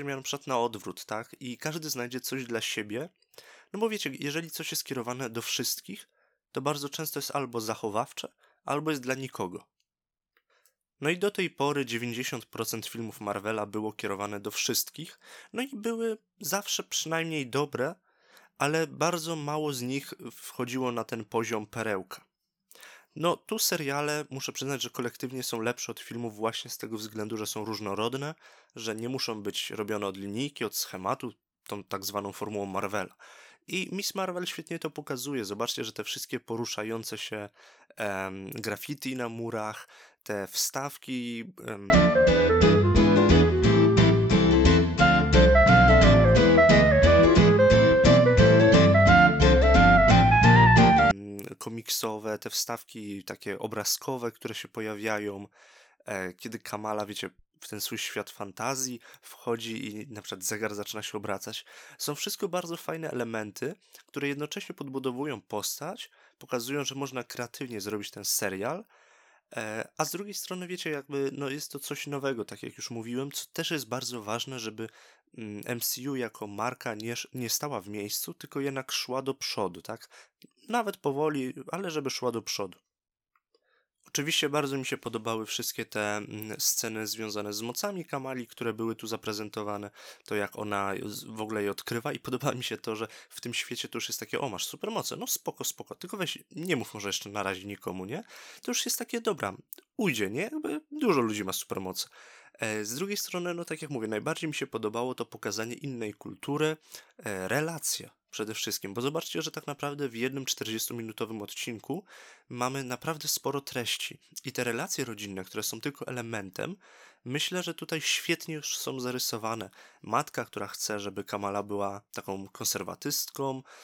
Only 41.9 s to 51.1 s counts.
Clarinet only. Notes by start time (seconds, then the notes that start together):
41.95 D5
42.15 C5
42.28 B4
42.49 A4
42.62 G#4
42.83 F4
42.96 E4
43.16 F4
43.31 G#4
43.51 F#4
43.64 G4
45.01 F5
45.21 A4
45.35 C5
45.55 E5
45.69 F5
45.90 E5
46.04 D5
46.25 C5
46.37 B4
46.58 E5
46.71 D#5
46.92 C#5
47.07 D5
47.27 F4
47.40 G#4
47.59 C5
48.06 D5
48.26 B4
48.39 C5
48.60 C#5
48.74 D5
48.94 E5
49.09 F5
49.29 A4
49.43 C5
49.63 E5
49.76 F5
49.98 E5
50.11 G5
50.31 G#5
50.45 A5
50.56 A#5
50.67 A5
50.78 G5
50.98 F5